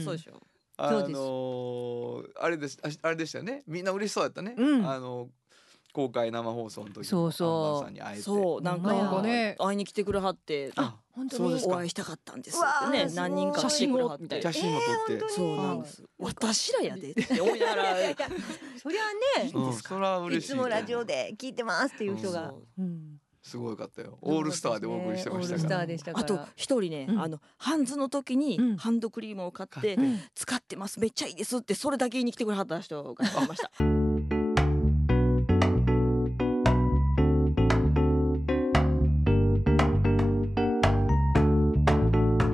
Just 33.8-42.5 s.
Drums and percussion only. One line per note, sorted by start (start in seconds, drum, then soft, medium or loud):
34.57 cajon slap loud
35.62 cajon slap loud
36.66 cajon slap loud
37.70 cajon slap loud
38.75 cajon slap loud
39.79 cajon slap loud
40.19 cajon slap medium
40.84 cajon slap loud
41.36 cajon bass loud
41.49 cajon slap soft
41.62 cajon slap soft
41.75 cajon slap soft
41.87 cajon bass loud
41.87 cajon slap loud
42.02 cajon slap soft
42.28 cajon slap soft
42.40 cajon bass loud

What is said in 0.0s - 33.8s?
そうでしょあのーあれですああれでしたよね。みんな嬉しそうやったね、うん。あの公開生放送の時そうそう。アンバンさんに会えて。そうなんかね。会いに来てくれはってあ本当に。お会いしたかったんですってね。何人か写真をみたいて。な写真を撮って、そうなんです私らやでって思いながら。そりゃね。うん、それは嬉いしいつもラジオで聞いてますっていう人が。うんすごいかったよ。オールスターでお送りしてましたから。ーでしたから。あと一人ね、うん。あのハンズの時にうん。ハンドクリームを買って、買使ってますめっちゃいいですってそれだけ言いに来てくれはった人がいました。